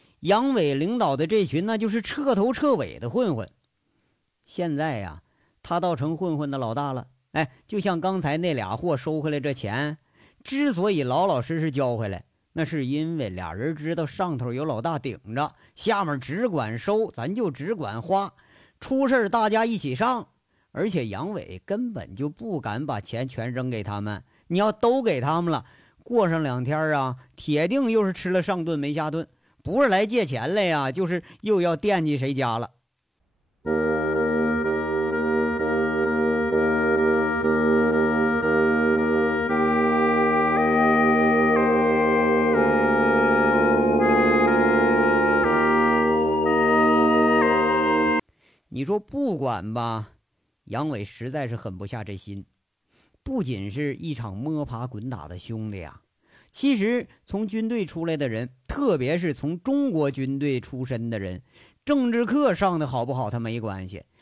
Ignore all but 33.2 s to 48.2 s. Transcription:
33.66 D#2 A#3 G4 A#4
34.15 A#3 G4 A#4
34.64 D#2 A#3 G4 A#4
35.12 A#3 G4 A#4
35.59 D#2 A#3 G4 A#4
36.06 A#3 G4 A#4
36.51 D#2 A#3 G4 A#4
36.97 A#3 G4 A#4
37.43 D#2 A#3 G4 A#4
37.91 A#3 G4 A#4
38.42 D#2 A#3 G4 A#4
38.96 A#3 G4 A#4
39.49 D#2 A#3 G4 G5
40.58 D#5
41.56 C5
42.54 D2 A#4 G#5
43.52 F4
43.99 G#4
44.47 A#4
45.44 D#2 A#3 G4 A#5
46.46 D#4 D#5
47.42 C5

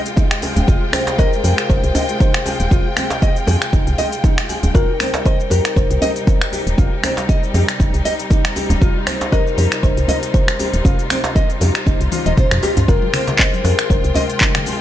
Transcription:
Already playing: C3 G#3 F4 G5
0.06 closed hi-hat, shaker
0.16 D#4, kick, djembe tone, shaker
0.31 finger snap, closed hi-hat, shaker
0.42 G#4, open hi-hat, djembe tone, shaker
0.56 D#1, closed hi-hat, djembe bass, shaker
0.67 F1 F4, kick, djembe tone, shaker
0.93 C4 C5, finger snap, open hi-hat, djembe tone, shaker
1.07 closed hi-hat, djembe slap, shaker
1.18 A#4 D#5, kick, djembe tone, shaker
1.33 shaker
1.44 F2 G#4, open hi-hat, djembe tone, shaker
1.58 finger snap, closed hi-hat, shaker
1.70 F1 D#4 C5, kick, djembe tone, shaker
1.84 C2, closed hi-hat, shaker
1.95 D#5, open hi-hat, djembe tone, djembe bass, shaker
2.09 closed hi-hat, shaker
2.20 D#4 C5, kick, djembe tone, shaker
2.34 finger snap, closed hi-hat, shaker
2.46 G#4, open hi-hat, djembe tone, shaker
2.60 D#1, closed hi-hat, shaker
2.71 F1 F4, kick, djembe tone, shaker
2.97 C4, finger snap, open hi-hat, djembe tone, shaker
3.10 closed hi-hat, djembe slap, shaker
3.22 D#5, kick, djembe tone, shaker
3.36 closed hi-hat, shaker
3.47 F2 G#4, open hi-hat, djembe tone, shaker
3.62 finger snap, closed hi-hat, shaker
3.73 F1 D#4, kick, djembe tone, shaker
3.87 C2, closed hi-hat, shaker
3.98 D#5, open hi-hat, djembe tone, shaker
4.12 closed hi-hat, shaker
4.24 D#4, kick, djembe tone, shaker
4.38 finger snap, closed hi-hat, shaker
4.49 G#4, open hi-hat, djembe tone, shaker
4.63 D#1, closed hi-hat, djembe bass, shaker
4.74 F1 C3 G3 D#4 F4 A#4, kick, djembe tone, shaker
5.00 C4, finger snap, open hi-hat, djembe tone, shaker
5.14 closed hi-hat, djembe slap, shaker
5.26 C5 D#5, kick, djembe tone, shaker
5.40 shaker
5.50 F2 G4 A#4, open hi-hat, djembe tone, shaker
5.65 finger snap, closed hi-hat, shaker
5.76 F1 D#4 C5, kick, djembe tone, shaker
5.91 C2, closed hi-hat, shaker
6.02 D#5, open hi-hat, djembe tone, djembe bass, shaker
6.16 closed hi-hat, shaker
6.27 D#4, kick, djembe tone, shaker
6.41 finger snap, closed hi-hat, shaker
6.52 G4, open hi-hat, djembe tone, shaker
6.67 D#1, closed hi-hat, shaker
6.78 F1 F4, kick, djembe tone, shaker
7.03 C4, finger snap, open hi-hat, djembe tone, shaker
7.17 closed hi-hat, djembe slap, shaker
7.29 D#5, kick, djembe tone, shaker
7.43 shaker
7.54 F2 G4, open hi-hat, djembe tone, shaker
7.68 finger snap, closed hi-hat, shaker
7.80 F1 D#4, kick, djembe tone, shaker
7.94 C2, closed hi-hat, shaker
8.05 D#5, open hi-hat, djembe tone, shaker
8.19 closed hi-hat, shaker
8.30 D#4, kick, djembe tone, shaker
8.45 finger snap, closed hi-hat, shaker
8.56 G4, open hi-hat, djembe tone, shaker
8.70 D#1, closed hi-hat, djembe bass, shaker
8.81 F1 F4, kick, djembe tone, shaker
9.07 C4 C5, finger snap, open hi-hat, djembe tone, shaker
9.21 closed hi-hat, djembe slap, shaker
9.32 A#4 D#5, kick, djembe tone, shaker
9.47 shaker
9.58 F2 G4, open hi-hat, djembe tone, shaker
9.72 finger snap, closed hi-hat, shaker
9.83 F1 D#4 C5, kick, djembe tone, shaker
9.97 C2, closed hi-hat, shaker
10.08 D#5, open hi-hat, djembe tone, djembe bass, shaker
10.23 closed hi-hat, shaker
10.34 D#4 C5, kick, djembe tone, shaker
10.48 finger snap, closed hi-hat, shaker
10.59 G4, open hi-hat, djembe tone, shaker
10.74 D#1, closed hi-hat, shaker
10.85 F1 F4, kick, djembe tone, shaker
10.99 closed hi-hat, shaker
11.10 C4, finger snap, open hi-hat, djembe tone, shaker
11.24 closed hi-hat, djembe slap, shaker
11.35 D#5, kick, djembe tone, shaker
11.50 closed hi-hat, shaker
11.61 F2 G4, open hi-hat, djembe tone, shaker
11.75 finger snap, closed hi-hat, shaker
11.86 F1 D#4, kick, djembe tone, shaker
12.01 C2, closed hi-hat, shaker
12.12 F4, open hi-hat, high tom, djembe tone, shaker
12.26 D#1 D#5, closed hi-hat, high tom, shaker
12.37 C5, kick, mid tom, djembe tone, shaker
12.51 F2, finger snap, closed hi-hat, mid tom, shaker
12.63 G4, open hi-hat, djembe slap, djembe tone, shaker
12.77 closed hi-hat, mid tom, djembe bass, shaker
12.88 F1 G#3 F4 A#4 G5, kick, muted conga, djembe tone, shaker
13.02 high conga
13.13 C4, finger snap, open hi-hat, djembe tone, low conga, shaker
13.27 closed hi-hat, muted conga, djembe slap, high conga, low conga, shaker
13.39 C5 D#5, kick, clap, djembe tone, shaker
13.53 high conga, shaker
13.64 F2 G#4 A#4, open hi-hat, muted conga, djembe tone, shaker
13.79 finger snap, closed hi-hat, shaker
13.90 F1 D#4 C5, kick, high conga, djembe tone, shaker
14.04 C2, closed hi-hat, muted conga, shaker
14.14 D#5, open hi-hat, djembe tone, djembe bass, shaker
14.30 closed hi-hat, shaker
14.41 D#4, kick, clap, djembe tone, shaker
14.54 finger snap, closed hi-hat, muted conga, high conga, low conga, shaker
14.66 G#4, open hi-hat, high conga, djembe tone, shaker

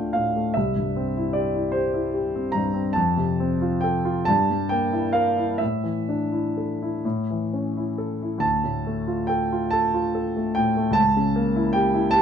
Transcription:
Already playing: D2 A2 A3 D4 F4 F5 G5
0.13 A2 F5
0.36 A3
0.54 C2 E5
0.76 G2
0.96 C4
1.17 E4
1.33 G4 D5
1.55 E4
1.72 G4 C5
1.94 E4
2.14 G4
2.35 C4
2.52 G2 A#5
2.74 C4
2.93 F2 A5
3.17 C3
3.40 C4
3.62 F4
3.81 A4 G5
4.05 F4
4.25 G2 A5
4.50 G3
4.69 A#3 G5
4.92 E4
5.13 A#4 F5
5.37 E4
5.58 A2 E5
5.84 E3
6.09 D4
6.32 E4
6.57 A4
6.83 E4
7.05 A2
7.31 E3
7.53 C#4
7.77 E4
7.98 A4
8.22 E4
8.38 D2 A5
8.64 A2
8.87 A3
9.08 F4
9.27 A4 G5
9.52 F4
9.71 A4 A5
9.94 F4
10.15 A4
10.36 A3
10.55 A2 G5
10.77 A3
10.91 C#2 A5
11.17 C#3
11.36 A#3
11.56 E4
11.73 G4 G5
11.94 E4
12.11 G4 A5

